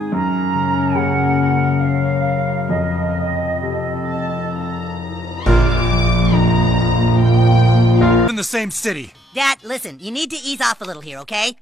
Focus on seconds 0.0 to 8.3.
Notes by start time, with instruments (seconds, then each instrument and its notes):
Already playing: harp G#2 D#3 D#4 G#4 C5, grand piano C4, clarinet D#4
0.12 grand piano F#2, harp F#2, clarinet C#4, oboe A#4, flute section A#5
0.54 harp C#3
0.95 grand piano C#3, harp A#3, flute section F#5
1.38 harp A#4
1.80 harp C#5, flute section F5
2.24 harp A#4
2.69 grand piano F2, harp F2, clarinet C4, flute section D#5
3.16 harp C3
3.62 grand piano C3, harp C4, oboe A4
4.07 harp A3, violin section A5
4.55 harp F5, violin section A#5
5.02 harp C5
5.46 grand piano A#1, double bass section A#1, timpani A#2, cello section A#2, harp A#2, french horn section F3 F4, viola section A#3 F4, clarinet F4, oboe A#4, violin section D6, concert bass drum, crash
5.91 harp F3
6.32 grand piano F2, harp D4, violin section A#5
6.75 harp A#4
7.17 harp F5, violin section G5
7.60 harp A#4
8.01 grand piano A#1, harp A#2, clarinet F4, oboe A#4, violin section F5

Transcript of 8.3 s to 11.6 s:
in the same city. Dad, listen, you need to ease off a little here, okay?